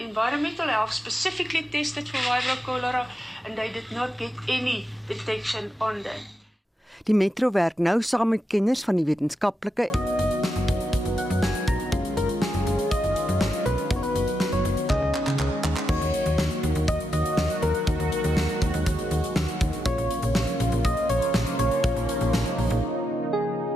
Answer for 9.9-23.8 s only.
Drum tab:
CC |----------------|----------------|----------------|x---------------|
HH |xxxx-xxxxxxx-xxx|xxxx-xxxxxxx-xxx|xxxx-xxx--------|-xxx-xxxxxxx-xxx|
CP |----------------|----------------|--------x-xxx-xx|----------------|
SD |----o-------o---|----o-------o---|----o-----------|----o-------o---|
BD |o-----o-o-----o-|o-------o-------|o-------o-------|o-------o-------|

CC |----------------|----------------|----------------|
HH |xxxx-xxxxxxx-xxx|xxxx-xxxxxxx-xxx|xxxx-xox--------|
CP |----------------|----------------|----------------|
SD |----o-------o---|----o-------o---|----o-----------|
BD |o-----o-o-----o-|o-------o-------|o---------------|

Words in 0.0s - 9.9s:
environmental health specifically tested for vibrio cholera and they did not get any detection on that. Die metro werk nou saam met kenners van die Wetenskaplike